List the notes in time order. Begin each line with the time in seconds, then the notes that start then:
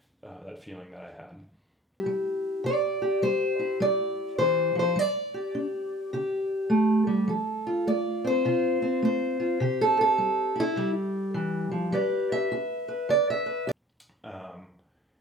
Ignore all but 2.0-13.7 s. Already playing: E4 G4
2.06 G3
2.64 C3 D5
3.02 G4
3.22 G3 C5
3.59 E4
3.80 G3 D5
4.38 E3 C5
4.75 F3 C5
4.96 G3 D5
5.34 G4
5.55 D4
6.13 D3 G4
6.70 A3
7.07 G3
7.28 F3 A4
7.67 F4
7.87 A3 D5
8.24 C4 C5
8.45 C3 F4
8.82 C4
9.02 A3 C5
9.40 F4
9.60 C3 G4
9.81 A4
9.97 G4 A4
10.18 G3
10.56 E4
10.60 E4
10.76 C3 G3
11.34 E3
11.71 F3
11.92 G3 G4 B4 D5
12.32 E5
12.52 G4
12.88 B4
13.09 D3 D5
13.30 E5
13.46 B4
13.67 G4 D5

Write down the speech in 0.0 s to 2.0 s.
uh, that feeling that I had.